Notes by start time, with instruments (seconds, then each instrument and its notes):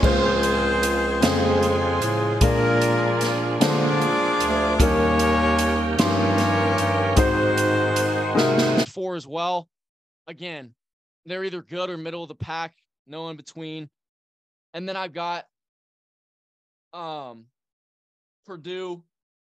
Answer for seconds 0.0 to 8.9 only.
0.02 bass clarinet C#2, tonewheel organ C#3 F3 G#4 C5, grand piano C#3 G#3 C#4 F4 C5, horn section C4 F4 G#4 C5, kick, crash
0.43 closed hi-hat
0.83 closed hi-hat
1.21 bass clarinet F2, grand piano C#3 G#3 F4 C5, horn section G#3 C4 G#4, snare, closed hi-hat
1.25 horn section F4
1.63 closed hi-hat
2.01 bass clarinet A2, closed hi-hat
2.40 bass clarinet A#2, grand piano A#2 G#3 D4 F4 A#4, tonewheel organ F3 A#3 D4 G#4, horn section A#3 D4 F4 A#4, kick, closed hi-hat
2.82 closed hi-hat
3.21 snare, closed hi-hat
3.60 bass clarinet D3, grand piano G#3 D4 F4 C5, horn section D4 F4 G#4 D5, snare, closed hi-hat
4.01 closed hi-hat
4.39 bass clarinet D2, closed hi-hat
4.78 bass clarinet D#2, tonewheel organ D#3 A#3 C#4 F4, grand piano D#3 G3 C#4 D#4 A#4, horn section C#4 C#5, kick, closed hi-hat
4.83 horn section G4 A#4, tonewheel organ G4
5.19 closed hi-hat
5.59 closed hi-hat
5.98 bass clarinet G2, grand piano F3 C#4 D#4 C6, horn section C#4 G4 C#5, snare, closed hi-hat
6.02 grand piano G3, horn section A#4
6.38 snare, closed hi-hat
6.78 bass clarinet G2, closed hi-hat
7.16 bass clarinet G#2, grand piano G#2 G#3 D#4 F#4 C5, tonewheel organ D#3 G#3 C4 F#4, horn section C4 C5, kick, closed hi-hat
7.20 horn section D#4 F#4
7.58 closed hi-hat
7.96 closed hi-hat
8.35 bass clarinet C3, grand piano G#3 D#4 F#4 A#4, snare
8.58 snare
8.77 snare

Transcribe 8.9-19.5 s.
four as well. Again, they're either good or middle of the pack, no in between. And then I've got um Purdue.